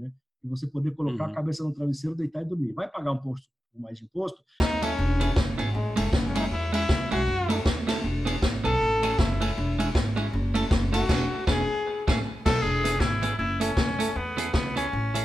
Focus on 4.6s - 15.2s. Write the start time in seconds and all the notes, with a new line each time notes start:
Already playing: D#4
4.60 D#2, muted clean electric guitar stroke, kick, snare
4.82 F#3 C#4 E4 A4, ride
4.99 E1
5.20 E3 B3 C#4 G#4, ride
5.36 F#1, kick, snare
5.58 G#1 E3 B3 C#4 G#4, ride
5.74 A1 G#3
5.96 F#1 G#3 A3 C#4 E4 G#4, ride
6.13 F#1 B3, muted clean electric guitar stroke, kick, snare
6.26 C#4
6.35 G#3 C#4 E4 G#4, ride
6.40 D#4
6.51 E2 E4
6.73 G#3 C#4 E4 G#4, ride
6.89 C#2, kick, snare
7.11 B1 G#3 C#4 E4 F#4 G#4, ride
7.28 F#2
7.49 A3 C#4 E4 A4, ride
7.65 D#2, muted clean electric guitar stroke, kick, snare
7.87 A3 C#4 E4 A4, snare, ride
8.04 E1
8.25 E3 B3 C#4 G#4, ride
8.42 G#1, kick, snare
8.64 B1 E3 B3 C#4 G#4 A4, ride
8.81 A1
9.03 E3 A3 C#4 G#4, ride
9.18 F#1 E4, muted clean electric guitar stroke, kick, snare
9.41 E3 A3 C#4 G#4, ride
9.58 E1
9.79 G#3 C#4 E4 G#4, ride
9.95 G#1, kick, snare
10.16 G#3 C#4 E4 G#4, ride
10.33 F#1
10.54 A3 C#4 E4 A4, ride
10.70 F#1, muted clean electric guitar stroke, kick, snare
10.93 A3 C#4 E4 F#4 A4, ride
11.09 E1 E3 B3 C#4 G#4, kick, snare, crash
11.47 E1 E3 B3 C#4 G#4, kick, snare
12.07 A1 E3 A3 C#4 G#4, kick, snare
12.46 B1 F#3 B3 D#4 A4, kick, snare, crash
12.62 E1 G#4
12.84 E3 B3 C#4 G#4, closed hi-hat
13.00 G#1 E4, muted clean electric guitar stroke, kick, snare
13.22 E3 B3 C#4 G#4, closed hi-hat
13.38 F#1 E4, muted clean electric guitar stroke
13.60 A3 C#4 E4 A4, closed hi-hat
13.77 F#1, kick, snare
13.99 A3 C#4 E4 A4, closed hi-hat
14.16 E2 B3
14.37 E3 B3 C#4 G#4, closed hi-hat
14.53 C#2 B3, muted clean electric guitar stroke, kick, snare
14.76 E3 B3 C#4 G#4, closed hi-hat
14.92 A1, muted clean electric guitar stroke
15.14 E3 A3 C#4 G#4, closed hi-hat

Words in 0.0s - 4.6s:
Né? E você poder colocar uhum. a cabeça no travesseiro, deitar e dormir. Vai pagar um posto mais de imposto,